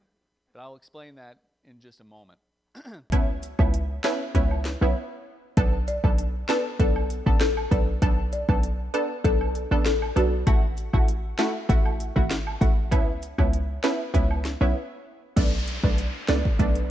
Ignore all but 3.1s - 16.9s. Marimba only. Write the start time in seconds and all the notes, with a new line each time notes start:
5.88 D5
6.49 B4
6.80 A4
7.41 A4
7.71 B4
8.33 D5
8.94 B4
9.24 A4
9.86 A4
10.17 F#4